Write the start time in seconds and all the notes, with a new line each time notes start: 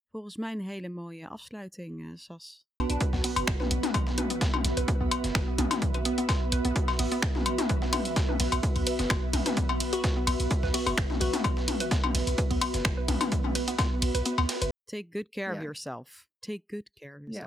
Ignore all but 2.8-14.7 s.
Already playing: B3 F#4 B4 D5
2.82 E5
2.90 B1 D4, closed hi-hat
3.00 B4, kick, closed hi-hat
3.13 D2 B3, snare
3.24 B3, closed hi-hat, open hi-hat
3.36 F#1, closed hi-hat, cowbell
3.47 F#1, finger snap, kick, snare, closed hi-hat
3.60 B4, snare, high tom
3.71 B1 B3, closed hi-hat
3.83 B3, snare, closed hi-hat, high tom
3.94 kick, closed hi-hat, cowbell
4.07 snare
4.18 B4, closed hi-hat, high tom
4.30 B3, closed hi-hat
4.41 B3, kick, snare, closed hi-hat
4.54 high tom, cowbell
4.64 B1, snare, closed hi-hat
4.77 B1 B4, closed hi-hat
4.88 B3, kick, closed hi-hat
5.00 D2 B3
5.11 closed hi-hat, cowbell
5.24 F#1, snare, closed hi-hat
5.35 F#1 B4, finger snap, kick, snare, closed hi-hat
5.48 B3
5.58 B1 B3, closed hi-hat, mid tom
5.71 snare, closed hi-hat, high tom, cowbell
5.82 kick, closed hi-hat
5.94 B4, closed hi-hat
6.05 B3, closed hi-hat
6.18 B3, closed hi-hat
6.29 kick, snare, closed hi-hat, cowbell
6.52 B1 B4, closed hi-hat
6.65 B1 B3, closed hi-hat
6.76 B3, kick, closed hi-hat
6.88 snare, cowbell
6.99 A1 B3, closed hi-hat, open hi-hat
7.12 B3, closed hi-hat
7.22 finger snap, kick, snare, closed hi-hat
7.35 F#4, snare, high tom
7.46 closed hi-hat, cowbell
7.58 F#4, snare, closed hi-hat, high tom
7.69 B4, kick, closed hi-hat
7.82 B3, snare
7.93 B3, closed hi-hat, high tom, ride, cowbell
8.05 closed hi-hat
8.16 kick, snare, closed hi-hat
8.29 B4, high tom
8.40 B1 B3, snare, closed hi-hat, ride
8.52 B1 B3, closed hi-hat, cowbell
8.63 kick, closed hi-hat
8.76 D2, ride
8.87 B4, closed hi-hat, ride
8.99 F#1 B3, snare, closed hi-hat
9.10 F#1 B3, finger snap, kick, snare, closed hi-hat, cowbell
9.33 B1, closed hi-hat, mid tom, ride
9.46 B4, snare, closed hi-hat, high tom
9.57 B3, kick, closed hi-hat
9.69 B3, cowbell
9.80 closed hi-hat, ride
9.93 F#4, closed hi-hat
10.04 B4, kick, snare, closed hi-hat
10.16 B3
10.27 B1 B3, closed hi-hat, ride, cowbell
10.40 B1, closed hi-hat
10.51 kick, closed hi-hat
10.63 D2 B4, snare
10.74 B3 F#4, closed hi-hat, open hi-hat, ride
10.86 F#1 B3 F#4, closed hi-hat, cowbell
10.97 F#1, finger snap, kick, snare, closed hi-hat, ride
11.10 snare, high tom
11.20 B1 F#4 B4, closed hi-hat, ride
11.33 B3, snare, closed hi-hat, high tom
11.44 B3, kick, closed hi-hat, cowbell
11.57 snare
11.68 closed hi-hat, high tom, ride
11.80 B4, closed hi-hat
11.91 B3, kick, snare, closed hi-hat
12.04 B3, high tom, cowbell
12.15 B1, snare, closed hi-hat, ride
12.27 B1, closed hi-hat
12.38 B4, kick, closed hi-hat
12.51 D2 B3, ride
12.61 B3, closed hi-hat, ride, cowbell
12.74 F#1, snare, closed hi-hat
12.85 F#1, finger snap, kick, snare, closed hi-hat
12.97 B4
13.08 B1 B3, closed hi-hat, mid tom, ride
13.21 B3, snare, closed hi-hat, high tom, cowbell
13.32 kick, closed hi-hat
13.44 mid tom
13.55 B4, closed hi-hat, ride
13.68 B3, closed hi-hat
13.78 B3, kick, snare, closed hi-hat, cowbell
14.02 B1, closed hi-hat, ride
14.15 B1 B4, closed hi-hat
14.25 B3, closed hi-hat
14.38 D2 B3, snare, cowbell
14.49 snare, closed hi-hat, ride
14.61 F#1 B4, closed hi-hat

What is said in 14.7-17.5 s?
Take good care of yourself. Take good care of yourself.